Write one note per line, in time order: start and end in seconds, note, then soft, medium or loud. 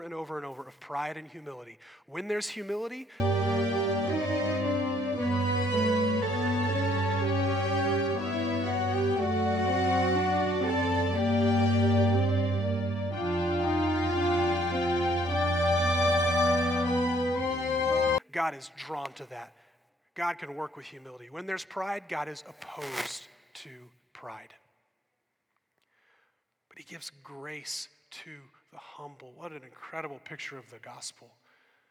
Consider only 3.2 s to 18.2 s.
3.20 5.20 G2 medium
3.20 4.09 A#3 medium
3.20 4.09 G4 loud
3.20 5.17 D5 medium
3.20 4.09 G5 medium
4.08 5.20 C4 medium
4.08 4.64 D#4 loud
4.08 4.65 D#5 loud
4.64 5.21 D4 medium
4.64 5.20 D5 medium
5.20 9.14 G2 medium
5.20 5.73 B3 medium
5.20 6.22 B4 loud
5.20 9.15 C#5 medium
5.20 6.25 B5 loud
5.74 6.24 A3 medium
6.24 6.73 B3 medium
6.24 7.22 A4 medium
6.24 7.22 A5 medium
6.74 8.16 C#4 medium
7.22 8.19 G4 loud
7.22 8.19 G5 medium
8.19 9.16 B3 medium
8.19 8.69 E4 loud
8.19 8.67 E5 medium
8.67 8.93 F#4 medium
8.67 8.93 F#5 medium
8.93 9.18 G4 loud
8.93 9.18 G5 medium
9.17 11.15 F#2 medium
9.17 9.67 A3 medium
9.17 10.65 F#4 loud
9.17 13.10 D5 medium
9.17 10.65 F#5 loud
9.67 10.16 C4 medium
10.16 10.65 D4 medium
10.65 11.14 C4 medium
10.65 11.15 A4 loud
10.65 11.15 A5 medium
11.14 13.15 G2 medium
11.14 12.14 A#3 medium
11.14 12.64 G4 medium
11.14 12.64 G5 loud
12.15 12.64 C4 medium
12.64 13.13 A#3 medium
13.14 17.37 F2 medium
13.14 13.64 D4 medium
13.14 15.25 F4 loud
13.14 15.26 F5 medium
13.14 17.33 G5 medium
13.66 14.17 D#4 medium
14.18 14.72 D4 medium
14.73 15.30 C4 medium
15.29 15.84 D4 medium
15.29 16.86 D5 loud
15.29 16.85 D6 loud
15.85 17.38 B3 medium
16.85 17.37 B4 medium
16.85 17.36 B5 medium
17.38 18.18 D#2 medium
17.38 17.88 C4 medium
17.38 18.18 C5 loud
17.38 18.18 G5 medium
17.38 18.18 C6 loud
17.90 18.18 D#4 medium